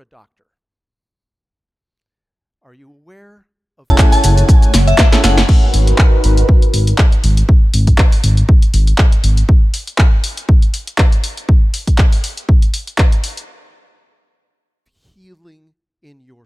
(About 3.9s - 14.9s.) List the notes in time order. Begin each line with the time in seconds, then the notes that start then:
Already playing: A3 C#4 E4 G#4 A4 C#5 F#5 G#5 G#6
3.98 kick, clap, closed hi-hat, shaker
4.12 A5, open hi-hat, shaker
4.24 F#1, open hi-hat, shaker
4.37 closed hi-hat, shaker
4.49 kick, closed hi-hat, shaker
4.62 closed hi-hat, shaker
4.74 F#1, snare, open hi-hat, shaker
4.87 E5, closed hi-hat, shaker
4.98 E5, kick, snare, clap, closed hi-hat, shaker
5.12 C#4 E4 G#4 A4, snare, closed hi-hat, shaker
5.23 F#1 C#4 E4 G#4 A4 F#5, snare, open hi-hat, shaker
5.38 snare, closed hi-hat, shaker
5.49 D#4 F#4 A#4 B4, kick, crash
5.74 G#1, open hi-hat
5.87 closed hi-hat
5.98 kick, clap
6.24 G#1, open hi-hat
6.37 closed hi-hat
6.49 kick
6.62 closed hi-hat
6.74 G#1, open hi-hat
6.87 closed hi-hat
6.98 kick, clap
7.12 closed hi-hat
7.24 G#1, open hi-hat
7.37 closed hi-hat
7.49 kick
7.74 G#1, open hi-hat
7.87 kick, closed hi-hat
7.98 kick, clap
8.12 open hi-hat
8.24 G#1, open hi-hat
8.37 closed hi-hat
8.49 kick
8.62 closed hi-hat
8.74 G#1, open hi-hat
8.87 closed hi-hat
8.98 kick, clap
9.12 closed hi-hat
9.24 G#1, open hi-hat
9.37 closed hi-hat
9.49 kick
9.74 open hi-hat
9.87 closed hi-hat
9.98 kick, clap
10.24 open hi-hat
10.37 closed hi-hat
10.49 kick
10.62 closed hi-hat
10.74 open hi-hat
10.87 closed hi-hat
10.98 kick, clap
11.12 closed hi-hat
11.24 open hi-hat
11.37 closed hi-hat
11.49 kick
11.74 open hi-hat
11.87 kick, closed hi-hat
11.98 kick, clap
12.12 open hi-hat
12.24 open hi-hat
12.37 closed hi-hat
12.49 kick
12.62 closed hi-hat
12.74 open hi-hat
12.87 closed hi-hat
12.98 kick, clap
13.12 closed hi-hat
13.24 open hi-hat
13.37 closed hi-hat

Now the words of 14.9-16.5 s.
healing in your